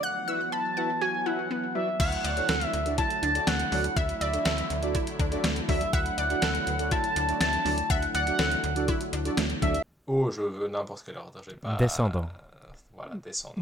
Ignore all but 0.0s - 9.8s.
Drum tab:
CC |----------------|x---------------|----------------|----------------|
HH |----------------|xxxxxxxxxxxxxxox|xxxxxxxxxxxxxxox|xxxxxxxxxxxxxxox|
SD |----------------|----o-------o---|----o-------o---|----o-------o---|
BD |----------------|o-------o-------|o-------o-o---o-|o-------o-------|

CC |----------------|
HH |xxxxxxxxxxxxxxxx|
SD |----o-------o---|
BD |o-------o-----o-|